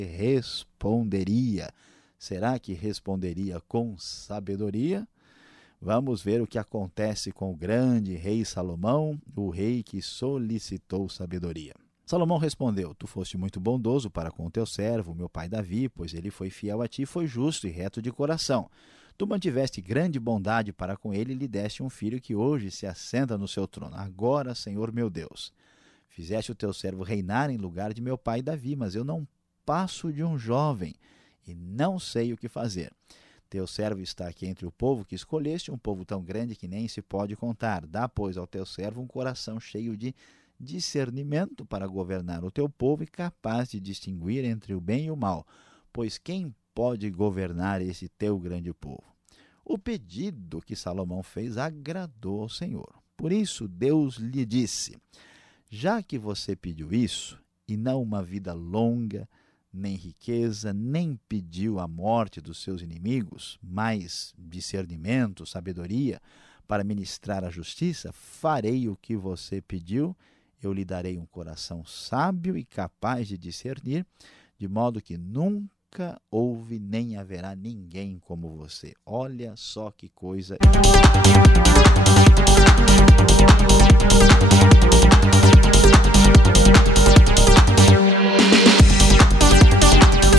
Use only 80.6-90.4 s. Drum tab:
CC |------------------------------------------------|------------------------------------------------|------------------------------------------------|------------------------------------------------|
HH |x--x--o--x--x--x--o--x--x--x--o--x--x--x--o--o--|x--x--o--x--x--x--o--x--x--x--o--x--x--x--o--x--|x--x--o--x--x--x--o--x--x--x--o--x--x--x--o--o--|x--x--o--x--x--x--o--x--x--x--o--x--x--x--o--x--|
CP |------------x-----------------------x-----------|------------x-----------------------x-----------|------------x-----------------------x-----------|------------x-----------------------x-----------|
SD |------------------------------------------------|------------------------------------------------|------------------------------------------------|------------------------------------------------|
BD |o-----------o-----------o-----------o-----------|o-----------o-----------o-----------o-----------|o-----------o-----------o-----------o-----------|o-----------o-----------o-----------o-----------|

CC |------------------------------------------------|x-----------------------------------------------|
HH |x--x--o--x--x--x--o--x--------------------------|x--x--o--x--x--x--o--x--x--x--o--x--x--x--o--x--|
CP |------------x-----------------------------------|------------x-----------------------x-----------|
SD |------------------------------------o---o---o---|------------------------------------------------|
BD |o-----------o-----------------------------------|o-----------o-----------o-----------o-----------|